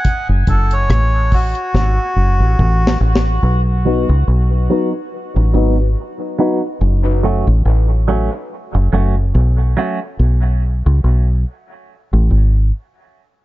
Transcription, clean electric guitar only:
3.85 4.07 F#3 medium
3.85 4.07 B3 medium
3.85 4.08 D#4 medium
3.85 4.08 F#4 medium
4.70 4.91 F#3 medium
4.70 4.92 B3 medium
4.70 4.92 D#4 medium
4.70 4.92 F#4 medium
4.94 muted clean electric guitar stroke soft
5.37 muted clean electric guitar stroke soft
5.54 5.75 F#3 medium
5.54 5.76 B3 medium
5.54 5.76 D#4 medium
5.54 5.77 F#4 medium
6.39 6.60 F#3 medium
6.39 6.60 B3 medium
6.39 6.61 D#4 medium
6.39 6.61 F#4 medium
7.23 7.45 F#3 medium
7.23 7.45 A3 medium
7.23 7.46 C#4 medium
7.23 7.46 F#4 medium
8.08 8.29 F#3 medium
8.08 8.30 A3 medium
8.08 8.30 C#4 medium
8.08 8.30 F#4 medium
8.33 muted clean electric guitar stroke soft
8.75 muted clean electric guitar stroke soft
8.93 9.14 F#3 medium
8.93 9.14 A3 medium
8.93 9.15 C#4 medium
8.93 9.15 F#4 medium
9.77 9.98 F#3 medium
9.77 9.99 A3 medium
9.77 9.99 C#4 medium
9.77 9.99 F#4 medium

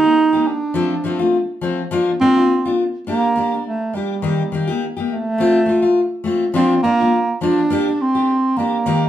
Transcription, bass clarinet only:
0.00 0.49 D#4 loud
0.47 1.63 D4 loud
2.20 2.75 C4 loud
3.07 3.61 A#3 loud
3.67 3.97 A3 medium
3.95 4.82 G3 medium
5.11 6.23 A3 loud
6.55 6.82 C4 loud
6.83 7.37 A#3 loud
7.43 8.03 D4 loud
8.01 8.59 C4 loud
8.57 9.09 A#3 loud

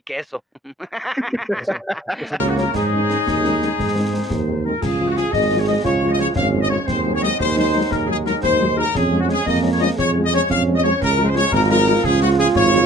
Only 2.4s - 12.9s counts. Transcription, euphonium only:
4.80 5.34 F4 loud
5.32 5.84 G#4 loud
5.84 6.32 F4 loud
6.35 6.89 C#4 loud
6.87 7.39 C4 medium
7.39 8.90 D#4 loud
8.94 9.42 C#4 loud
9.46 9.99 A#3 loud
9.98 10.49 G#3 medium
10.50 11.21 C#4 loud
11.52 12.85 F4 loud

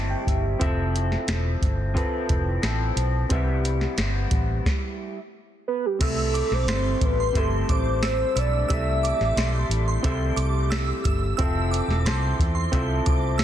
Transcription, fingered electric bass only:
0.00 0.14 G1 medium
0.27 0.54 G1 medium
0.61 1.15 F1 loud
1.28 1.55 E1 medium
1.61 2.02 G1 medium
2.30 2.56 F1 medium
2.63 2.90 A1 medium
2.96 3.23 B1 medium
3.31 3.85 C2 medium
3.97 4.25 G1 medium
4.31 4.58 A1 medium
6.01 6.41 C2 medium
6.51 6.64 B1 medium
6.66 6.94 G1 medium
7.01 7.28 A1 medium
7.35 7.62 G1 medium
7.69 8.23 A1 medium
8.36 8.63 B1 medium
8.70 9.10 C2 medium
9.20 9.34 A1 medium
9.36 9.63 B1 medium
9.69 9.96 A1 medium
10.04 10.31 C2 medium
10.36 10.91 C2 medium
11.05 11.32 G1 medium
11.39 11.79 F1 medium
11.88 12.07 E1 medium
12.05 12.32 C2 medium
12.39 12.66 E2 medium
12.73 13.00 C2 medium
13.06 13.43 C2 medium

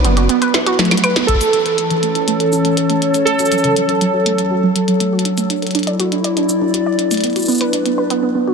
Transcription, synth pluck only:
0.05 0.13 B3 medium
0.17 0.25 F#4 medium
0.29 0.34 B3 loud
0.42 0.54 B4 loud
0.54 0.66 E4 medium
0.67 0.75 F#4 loud
0.79 0.84 A3 loud
0.91 0.96 F#3 medium
1.04 1.12 B4 loud
1.16 1.25 B3 medium
1.28 1.40 A3 medium
1.41 1.46 A3 medium
1.53 1.58 C#4 medium
1.66 1.71 A4 medium
1.78 1.87 A3 medium
1.90 2.02 E3 medium
2.03 2.11 A3 medium
2.15 2.24 E4 medium
2.28 2.33 A3 medium
2.40 2.52 A4 medium
2.52 2.61 C#4 medium
2.65 2.73 A3 medium
2.77 2.82 A4 loud
2.90 2.98 A3 medium
3.02 3.13 A3 medium
3.14 3.20 A3 medium
3.27 3.32 A3 medium
3.39 3.44 F#4 medium
3.52 3.60 F#3 medium
3.64 3.76 C#3 medium
3.76 3.85 F#3 medium
3.89 3.97 C#4 medium
4.01 4.06 F#3 loud
4.14 4.25 F#4 medium
4.26 4.35 A3 medium
4.38 4.47 F#3 medium
4.51 4.56 F#4 medium
4.63 4.72 F#3 medium
4.76 4.87 F#3 medium
4.88 4.93 F#3 medium
5.00 5.06 A3 medium
5.13 5.18 F#4 loud
5.25 5.34 D4 medium
5.38 5.49 A3 medium
5.50 5.58 D4 medium
5.62 5.71 A4 medium
5.75 5.80 D4 medium
5.87 5.99 D5 medium
6.00 6.08 F#4 loud
6.12 6.20 D4 medium
6.24 6.29 D5 medium
6.37 6.45 D4 medium
6.49 6.60 D4 medium
6.62 6.67 D4 medium
6.74 6.79 F#4 medium
6.86 6.91 D5 medium
6.99 7.07 D4 medium
7.11 7.23 A3 medium
7.24 7.32 B3 medium
7.36 7.44 F#4 medium
7.48 7.53 B3 loud
7.61 7.73 B4 loud
7.73 7.82 D4 medium
7.86 7.94 B3 medium
7.98 8.03 B4 medium
8.10 8.19 B3 loud
8.23 8.34 B3 medium
8.35 8.40 B3 medium
8.48 8.53 F#4 medium

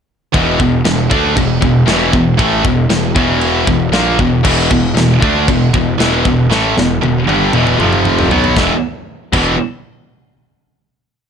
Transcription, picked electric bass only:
0.34 0.58 E1 medium
0.59 0.83 E1 medium
0.85 1.09 E1 medium
1.11 1.35 D2 medium
1.36 1.60 E1 medium
1.63 1.86 E1 medium
1.87 2.11 E1 loud
2.13 2.37 E1 medium
2.39 2.63 A1 loud
2.64 2.88 E1 medium
2.90 3.14 E1 medium
3.15 3.64 E1 loud
3.67 3.91 E1 medium
3.92 4.17 A#1 medium
4.18 4.42 E1 medium
4.44 4.68 E1 medium
4.71 4.94 E1 medium
4.95 5.20 E1 medium
5.22 5.46 D2 loud
5.48 5.72 E1 medium
5.73 5.97 E1 medium
5.99 6.23 E1 medium
6.25 6.49 E1 medium
6.50 6.74 A1 medium
6.77 7.00 E1 medium
7.03 7.26 E1 medium
7.27 7.51 G1 loud
7.53 7.77 E1 medium
7.77 8.26 F1 medium
8.29 8.53 B1 medium
8.56 8.70 E1 loud
9.33 9.56 E1 loud

